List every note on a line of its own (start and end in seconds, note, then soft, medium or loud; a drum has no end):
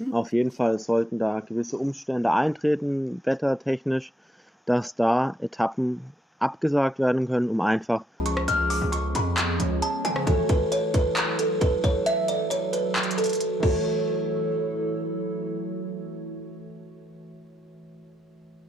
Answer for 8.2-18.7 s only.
8.20 8.46 C#2 loud
8.20 9.55 F3 medium
8.20 10.24 F3 medium
8.20 9.56 G#3 medium
8.20 8.46 C#4 medium
8.20 9.56 C#4 medium
8.20 9.56 G#4 medium
8.20 10.24 G#4 loud
8.20 9.57 C#5 medium
8.26 8.47 C#6 medium
8.26 closed hi-hat medium
8.37 cross-stick loud
8.48 8.80 C#2 loud
8.48 10.25 B3 medium
8.48 8.69 F6 loud
8.48 closed hi-hat medium
8.70 8.91 D6 medium
8.70 open hi-hat medium
8.82 9.14 C#2 loud
8.92 9.14 C#6 medium
8.92 closed hi-hat medium
9.15 9.58 F2 loud
9.15 9.79 B5 medium
9.15 closed hi-hat loud
9.38 clap loud
9.38 closed hi-hat medium
9.59 9.81 C#2 loud
9.59 10.27 F3 medium
9.59 10.27 G#3 medium
9.59 10.27 C#4 medium
9.59 10.27 G#4 medium
9.59 10.27 C#5 medium
9.59 closed hi-hat medium
9.82 10.03 A5 medium
9.82 closed hi-hat medium
10.05 10.26 C#3 loud
10.05 10.26 G#5 medium
10.05 closed hi-hat medium
10.16 cross-stick loud
10.26 13.58 E3 medium
10.26 13.60 F#3 medium
10.26 13.59 A3 medium
10.26 12.04 E4 medium
10.26 13.59 F#4 medium
10.26 10.48 A4 medium
10.26 13.60 A4 loud
10.26 13.60 C#5 medium
10.26 kick loud
10.26 closed hi-hat medium
10.49 10.71 B4 medium
10.49 kick loud
10.49 closed hi-hat medium
10.72 10.93 C#5 medium
10.72 closed hi-hat medium
10.94 11.36 B4 medium
10.94 kick medium
10.94 closed hi-hat medium
11.17 clap loud
11.17 closed hi-hat medium
11.39 11.60 A4 medium
11.39 closed hi-hat medium
11.61 11.82 B4 medium
11.61 kick medium
11.61 closed hi-hat medium
11.84 12.05 C#5 medium
11.84 kick loud
11.84 closed hi-hat medium
12.06 13.61 F#4 medium
12.06 12.27 E5 loud
12.06 closed hi-hat medium
12.28 12.50 D5 medium
12.28 closed hi-hat medium
12.50 12.72 C#5 medium
12.50 closed hi-hat medium
12.73 13.15 B4 medium
12.73 closed hi-hat medium
12.96 clap loud
12.96 closed hi-hat medium
13.03 closed hi-hat medium
13.11 closed hi-hat medium
13.18 13.60 A4 medium
13.18 closed hi-hat medium
13.24 closed hi-hat medium
13.26 closed hi-hat medium
13.29 closed hi-hat medium
13.33 closed hi-hat medium
13.35 closed hi-hat soft
13.41 closed hi-hat medium
13.60 17.23 E3 medium
13.60 17.26 F#3 medium
13.60 17.25 A3 medium
13.60 17.26 E4 medium
13.60 15.16 A4 medium
13.60 17.26 A4 loud
13.60 kick loud
13.60 crash medium
13.64 17.27 F#4 medium
13.64 17.29 C#5 medium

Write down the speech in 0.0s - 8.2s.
Hm? Auf jeden Fall sollten da gewisse Umstände eintreten, wettertechnisch, dass da Etappen abgesagt werden können, um einfach